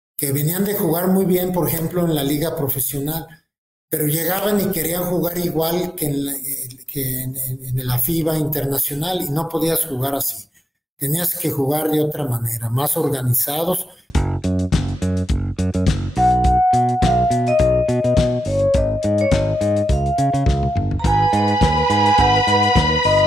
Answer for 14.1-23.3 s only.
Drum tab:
HH |x-xxxxxxx-xxx-ox|x-xxx-xxx-xxx-ox|x-xxx-xxxxxx----|x-xxxxxxxxxxx-ox|
SD |----o-------o---|----o-------o---|----o-------o---|----o-------o---|
T1 |----------------|----------------|-------------o--|----------------|
T2 |----------------|----------------|--------------o-|----------------|
FT |----------------|----------------|---------------o|----------------|
BD |o---o---o---o---|o---o---o---o---|o---o---o---o---|o---o---o---o---|